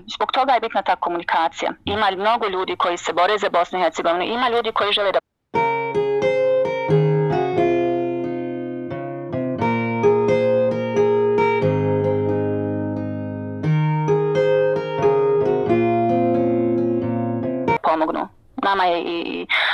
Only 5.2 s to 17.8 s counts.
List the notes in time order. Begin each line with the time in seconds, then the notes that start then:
5.54 C#3 A#4
5.94 G#4
6.22 C5
6.65 A#4
6.88 D#3 G#4
7.30 C#3 F#4
7.56 C3 F4
8.24 D#4
8.90 C#3
9.33 C3
9.58 A#2 A#4
10.03 G#4
10.28 C5
10.71 A#4
10.96 G#4
11.38 A#4
11.61 G#2 D#3 C4 D#4 G#4
12.04 C4
12.29 D#4
12.96 D#4
13.63 D#3 A#4
14.08 G#4
14.35 C5
14.76 A#4
14.98 C#3
15.02 G#4
15.40 C3
15.45 F#4
15.66 A#2 F4
16.09 C4
16.34 C#4
16.78 C#4
17.02 A#2
17.43 C3
17.68 C#3 A#4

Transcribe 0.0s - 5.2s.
Zbog toga je bitna ta komunikacija. Ima mnogo ljudi koji se bore za Bosnu i Hercegovinu, ima ljudi koji žele da